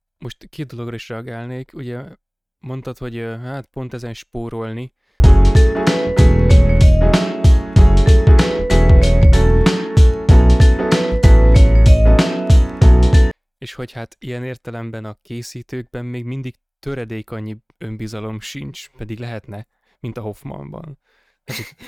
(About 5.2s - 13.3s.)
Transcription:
5.23 analog synth bass F#1, upright piano F#3 A3 C#4 E4 G#4, kick, closed hi-hat, sleigh bells
5.45 closed hi-hat
5.55 vibraphone A4, kick, closed hi-hat, sleigh bells
5.75 upright piano F#3 A3 C#4 E4 G#4
5.86 vibraphone B4, snare, closed hi-hat, sleigh bells
6.06 analog synth bass E1
6.16 analog synth bass E1, upright piano F#3 A3 C#4 E4 G#4, vibraphone B4, kick, closed hi-hat, sleigh bells
6.50 vibraphone C#5, kick, closed hi-hat, sleigh bells
6.69 vibraphone C#5
6.81 vibraphone D#5, kick, closed hi-hat, sleigh bells
7.01 upright piano F#3 A3 C#4 E4 G#4
7.13 vibraphone E5, snare, closed hi-hat, sleigh bells
7.44 kick, closed hi-hat, sleigh bells
7.76 analog synth bass F#1, upright piano F#3 A3 C#4 E4 G#4, kick, closed hi-hat, sleigh bells
7.97 closed hi-hat
8.06 vibraphone A4, kick, closed hi-hat, sleigh bells
8.27 upright piano F#3 A3 C#4 E4 G#4, kick
8.38 vibraphone B4, snare, closed hi-hat, sleigh bells
8.59 analog synth bass E1
8.70 analog synth bass E1, upright piano F#3 A3 C#4 E4 G#4, vibraphone B4, closed hi-hat, sleigh bells
8.89 kick
9.02 vibraphone C#5, closed hi-hat, sleigh bells
9.22 vibraphone C#5, kick
9.32 upright piano F#3 A3 C#4 E4 A4, vibraphone A4, closed hi-hat, sleigh bells
9.66 snare, closed hi-hat, sleigh bells
9.97 kick, closed hi-hat, sleigh bells
10.29 analog synth bass B1, upright piano F#3 B3 C#4 E4 A4, kick, closed hi-hat, sleigh bells
10.50 closed hi-hat
10.60 vibraphone A4, kick, closed hi-hat, sleigh bells
10.79 upright piano F#3 B3 C#4 E4 A4
10.91 vibraphone B4, snare, closed hi-hat, sleigh bells
11.11 analog synth bass A1
11.23 analog synth bass A1, upright piano F#3 B3 C#4 E4 A4, vibraphone B4, kick, closed hi-hat, sleigh bells
11.55 vibraphone C#5, kick, closed hi-hat, sleigh bells
11.75 vibraphone C#5
11.86 vibraphone D#5, kick, closed hi-hat, sleigh bells
12.05 upright piano F#3 B3 C#4 E4 A4
12.19 vibraphone E5, snare, closed hi-hat, sleigh bells
12.50 kick, closed hi-hat, sleigh bells
12.81 analog synth bass B1, upright piano F#3 B3 C#4 E4 A4, kick, closed hi-hat, sleigh bells
13.03 closed hi-hat
13.13 vibraphone A4, kick, closed hi-hat, sleigh bells

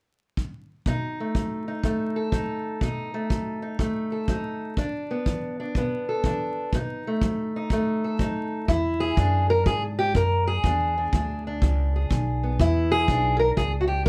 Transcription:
0.37 kick
0.86 steel-string acoustic guitar B2 D#4, kick
1.20 steel-string acoustic guitar A3
1.35 steel-string acoustic guitar F#3, kick
1.68 steel-string acoustic guitar D#4
1.83 steel-string acoustic guitar F#2 A3, kick
2.16 steel-string acoustic guitar A4
2.32 steel-string acoustic guitar F#3 D#4, kick
2.81 steel-string acoustic guitar B2 D#4, kick
3.14 steel-string acoustic guitar A3
3.30 steel-string acoustic guitar F#3, kick
3.62 steel-string acoustic guitar D#4
3.79 steel-string acoustic guitar F#2 A3, kick
4.12 steel-string acoustic guitar A4
4.28 steel-string acoustic guitar F#3 D#4, kick
4.77 steel-string acoustic guitar E2 D4, kick
5.11 steel-string acoustic guitar B3
5.26 steel-string acoustic guitar E3, kick
5.60 steel-string acoustic guitar D4
5.75 steel-string acoustic guitar B2 B3, kick
6.09 steel-string acoustic guitar A4
6.24 steel-string acoustic guitar E3 D4, kick
6.73 steel-string acoustic guitar B2 D#4, kick
7.07 steel-string acoustic guitar A3
7.21 steel-string acoustic guitar F#3, kick
7.56 steel-string acoustic guitar D#4
7.70 steel-string acoustic guitar F#2 A3, kick
8.04 steel-string acoustic guitar A4
8.19 steel-string acoustic guitar F#3 D#4, kick
8.68 upright bass E2, steel-string acoustic guitar E2 E4, kick
9.00 steel-string acoustic guitar G#4
9.17 steel-string acoustic guitar E2 D4, upright bass F#2, kick
9.50 steel-string acoustic guitar A#4
9.66 steel-string acoustic guitar E2 G#4, upright bass G#2, kick
9.99 steel-string acoustic guitar G4
10.14 steel-string acoustic guitar E2 A#4, upright bass F#2, kick
10.47 steel-string acoustic guitar G#4
10.63 upright bass E2, steel-string acoustic guitar E2 D4, kick
10.98 steel-string acoustic guitar D4
11.13 upright bass D2, steel-string acoustic guitar E2 D4, kick
11.47 steel-string acoustic guitar D4
11.62 upright bass C#2, steel-string acoustic guitar E2, kick
11.96 steel-string acoustic guitar G#4
12.10 upright bass B1, steel-string acoustic guitar E2, kick
12.43 steel-string acoustic guitar B3
12.59 upright bass E2, steel-string acoustic guitar E2 E4, kick
12.92 steel-string acoustic guitar G#4
13.08 upright bass B1, steel-string acoustic guitar E2 D4, kick
13.39 steel-string acoustic guitar A#4
13.57 upright bass C#2, steel-string acoustic guitar E2 G#4, kick
13.81 steel-string acoustic guitar F#4
13.88 steel-string acoustic guitar G4

